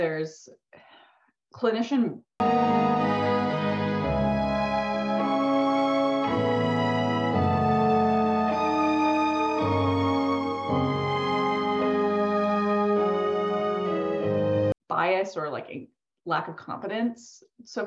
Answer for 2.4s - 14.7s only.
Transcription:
Already playing: double bass section G#1, cello section G#2, harp G#2 D#3 B3 D#4 B4, french horn section A#3, bassoon B3, cor anglais D#5, flute F#5, violin section A#5
2.45 viola section G#3 D#4, violin section B4 D#5
2.51 harp D#5
2.69 violin section G#4 B4
2.74 viola section B3, harp B4
2.97 viola section G#3 D#4, french horn section B3, harp D#4, violin section B4 D#5 B5, flute G#5
3.24 viola section B3, harp B3, violin section G#4 B4
3.49 harp D#3, viola section G#3 D#4, violin section B4 D#5
3.74 viola section B3, harp B3, violin section G#4 B4
4.03 double bass section C#2, timpani C#3, cello section C#3, harp C#3, french horn section G#3, bassoon C#4, cor anglais E5, flute E5, violin section G#5
4.33 harp C#4
4.64 harp G#3
4.93 harp E4
5.20 viola section G#3 E4, french horn section C#4, violin section G#4 C#5 C#6, harp C#5, flute G#5
5.50 harp G#4
5.77 harp E5
6.03 harp G#4
6.25 double bass section A1, cello section A2, harp A2, viola section A3, violin section G#4 C#5 B5, flute G#5
6.30 french horn section B3, viola section E4
6.55 harp E3
6.80 harp G#3
7.07 harp E4
7.32 double bass section F#1, harp F#2, cello section F#2, bassoon A3, french horn section A3, cor anglais D#5, flute F#5, violin section A5
7.62 harp F#3
7.92 harp A3
8.23 harp D#4
8.48 viola section A3, french horn section D#4, violin section F#4 D#5, flute A5
8.52 viola section D#4, harp D#5, violin section D#6
8.80 harp A4
9.07 harp D#5
9.33 harp A4
9.59 double bass section G1, harp G2, cello section G2, bassoon A#3, viola section A#3 D#4, french horn section C#4, violin section D#4 D#5 C#6, flute A#5
9.87 harp G3
10.14 harp A#3
10.43 harp D#4
10.68 double bass section F#1, harp F#2, cello section F#2, bassoon G#3, french horn section C4, cor anglais D#5, flute G#5, violin section C6
10.98 harp F#3
11.26 harp G#3
11.53 harp D#4
11.80 french horn section G#3, viola section G#3 D#4, violin section G#4 D#5 G#5, flute D#5, harp D#5
12.10 harp G#4
12.39 harp D#5
12.67 harp G#4
12.96 french horn section F#3, viola section G#3 D#4, harp D#4, violin section G#4 D#5 F#5, flute D#5
13.28 harp G#3
13.59 harp F#3
13.88 french horn section E3, harp G#3, flute C#5, violin section E5
14.19 double bass section G#1, cello section G#2, timpani G#2, harp G#2, french horn section D#3, bassoon G#3, flute C5, violin section D#5
14.24 cor anglais C5
14.31 timpani G#2
14.57 timpani G#2, harp D#3
14.68 timpani G#2

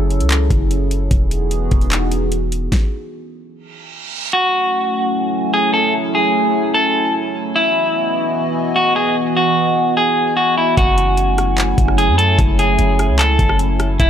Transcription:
Already playing: 808-style bass F#1, analog synth pad F#3 C#4 E4 G#4 A4
0.10 closed hi-hat
0.20 808-style bass C#2, closed hi-hat
0.30 clap, closed hi-hat
0.50 808-style bass F#1, kick, closed hi-hat
0.71 closed hi-hat
0.91 closed hi-hat
1.11 808-style bass E1, analog synth pad E3 B3 D#4 F#4 G#4, kick, closed hi-hat
1.31 closed hi-hat
1.51 closed hi-hat
1.71 808-style bass E1, kick, closed hi-hat
1.81 closed hi-hat
1.91 clap, closed hi-hat
2.12 closed hi-hat
2.32 closed hi-hat
2.52 closed hi-hat
2.72 kick, snare
3.53 reverse cymbal
4.33 analog synth pad F#3 A3 C#4 E4 G#5, clean electric guitar F#4
5.54 clean electric guitar G#4
5.74 clean electric guitar A4
6.15 clean electric guitar G#4
6.74 clean electric guitar A4
7.55 analog synth pad E3 B3 F#4 D#5 G#5, clean electric guitar E4
8.76 clean electric guitar F#4
8.96 clean electric guitar G#4
9.37 clean electric guitar F#4
9.97 clean electric guitar G#4
10.37 clean electric guitar F#4
10.58 clean electric guitar E4
10.77 808-style bass F#1, analog synth pad F#3 A3 C#4 E4, clean electric guitar F#4, kick, closed hi-hat
10.98 closed hi-hat
11.17 closed hi-hat
11.38 cross-stick, closed hi-hat
11.58 clap, closed hi-hat
11.78 808-style bass F#1, kick, closed hi-hat
11.88 cross-stick
11.98 clean electric guitar G#4, closed hi-hat
12.08 808-style bass F#2
12.18 clean electric guitar A4, closed hi-hat
12.39 808-style bass F#1, kick, closed hi-hat
12.59 clean electric guitar G#4, closed hi-hat
12.79 808-style bass F#1, closed hi-hat
12.99 cross-stick, closed hi-hat
13.09 808-style bass C#2
13.19 clean electric guitar A4, clap, closed hi-hat
13.39 808-style bass F#1, kick, closed hi-hat
13.49 cross-stick
13.59 closed hi-hat
13.80 cross-stick, closed hi-hat
14.00 808-style bass E1, analog synth pad E3 B3 F#4 G#4 D#5, clean electric guitar E4, kick, closed hi-hat

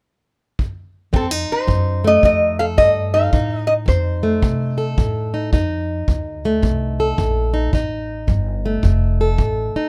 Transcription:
0.59 kick
1.13 steel-string acoustic guitar F2 C4, upright bass F2, resonator guitar played with a steel bar A4, kick
1.31 steel-string acoustic guitar D#4
1.50 resonator guitar played with a steel bar C5, muted upright bass stroke
1.67 steel-string acoustic guitar F2, upright bass F#2, kick
2.04 steel-string acoustic guitar A3, resonator guitar played with a steel bar D#5
2.23 upright bass F2, steel-string acoustic guitar F2, resonator guitar played with a steel bar D#5, kick
2.59 steel-string acoustic guitar A4, resonator guitar played with a steel bar F5
2.77 steel-string acoustic guitar F2, upright bass G2, resonator guitar played with a steel bar D#5, kick
3.14 steel-string acoustic guitar D#4, resonator guitar played with a steel bar F5
3.33 steel-string acoustic guitar F2 D#4, upright bass A2, kick
3.67 resonator guitar played with a steel bar D#5
3.86 steel-string acoustic guitar F2, upright bass F2, resonator guitar played with a steel bar C5, kick
4.23 steel-string acoustic guitar A3
4.42 steel-string acoustic guitar F2, upright bass C3, kick
4.78 steel-string acoustic guitar A4
4.98 steel-string acoustic guitar F2, upright bass A2, kick
5.34 steel-string acoustic guitar D#4
5.53 steel-string acoustic guitar F2 D#4, upright bass F2, kick
6.08 upright bass D2, steel-string acoustic guitar F2, kick
6.45 steel-string acoustic guitar A3
6.62 upright bass C2, steel-string acoustic guitar F2, kick
7.00 steel-string acoustic guitar A4
7.18 upright bass A#1, steel-string acoustic guitar F2, kick
7.54 steel-string acoustic guitar D#4
7.73 upright bass A1, steel-string acoustic guitar F2 D#4, kick
8.27 upright bass G1, steel-string acoustic guitar F2, kick
8.66 steel-string acoustic guitar A3
8.83 upright bass F1, steel-string acoustic guitar F2, kick
9.21 steel-string acoustic guitar A4
9.38 upright bass A1, steel-string acoustic guitar F2, kick
9.75 steel-string acoustic guitar D#4, muted upright bass stroke

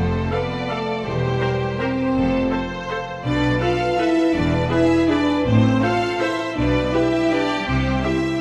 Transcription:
Already playing: double bass section F1, cello section F2, harp F2 C4 F4 A4 C5 F5 A5, french horn section A3, violin section A4 C5
0.05 harp C3
0.14 harp C4
0.23 harp F4
0.32 french horn section B3, viola section A4 F5, harp A4, violin section B4 D5
0.42 harp C5
0.51 harp F5
0.61 harp A5
0.70 french horn section A3, violin section A4, viola section A4 F5, harp F5
0.79 harp C5
0.88 harp A4
0.97 harp F4
1.05 double bass section E1, cello section E2, harp E2, french horn section G3, violin section G4 C5
1.14 harp E3
1.22 harp C4
1.31 harp G4
1.41 harp A#4, viola section A#4 C5
1.50 harp C5
1.60 harp G5
1.71 harp A#5
1.80 french horn section C4, violin section G4 C5, viola section A#4 C5, harp G5
1.90 harp C5
1.99 harp A#4
2.08 harp G4
2.16 double bass section F1, harp F2, cello section F2, violin section A4
2.25 harp C3
2.34 harp C4
2.43 harp F4
2.51 viola section A4 C5, harp A4, violin section C5
2.62 harp C5
2.71 harp F5
2.80 harp A5
2.90 viola section A4 C5, harp F5
2.99 harp C5
3.08 harp A4
3.16 harp F4
3.24 double bass section B1, cello section B2, harp B2, french horn section D4, violin section B4 D5
3.33 harp A3
3.42 harp B3
3.51 harp F4
3.60 french horn section F4, violin section A4 F5, harp A4, viola section A4 B4
3.70 harp B4
3.80 harp F5
3.89 harp A5
3.98 french horn section E4, violin section A4 E5, viola section A4 B4, harp F5
4.07 harp B4
4.16 harp A4
4.25 harp F4
4.33 double bass section E1, cello section E2, harp E3, french horn section D4, violin section B4 D5
4.42 harp B3
4.51 harp E4
4.61 harp G#4
4.70 french horn section E4, violin section G#4 E5, viola section G#4 B4, harp B4
4.80 harp E5
4.89 harp G#5
4.99 harp B5
5.09 french horn section D4, viola section G#4 B4, violin section B4 D5, harp G#5
5.18 harp E5
5.27 harp B4
5.36 harp G#4
5.45 double bass section A1, harp A2, cello section A2, french horn section C4, violin section C5
5.54 harp E3
5.73 harp E4
5.82 french horn section F4, viola section A4 C5, violin section A4 F5, harp A4
5.92 harp C5
6.02 harp E5
6.12 harp A5
6.20 french horn section E4, viola section A4 C5, violin section C5 E5, harp E5
6.30 harp C5
6.40 harp A4
6.48 harp E4
6.56 double bass section B1, cello section B2, harp B2, french horn section D4, violin section B4 D5
6.66 harp B3
6.75 harp G3
6.84 harp D4
6.93 french horn section E4, violin section G4 E5, harp G4, viola section G4 B4
7.04 harp D4
7.13 harp D5
7.23 harp G5
7.32 french horn section D4, viola section G4 B4, violin section D5, harp D5
7.42 harp G4
7.50 harp D4
7.59 harp G3
7.67 double bass section C2, cello section C3, harp C3, french horn section C4, violin section C5
7.77 harp C4
7.86 harp G3
7.95 harp E4
8.04 french horn section E4, viola section G4 E5, harp C5, violin section E5
8.14 harp G4
8.23 harp E5
8.33 harp C6

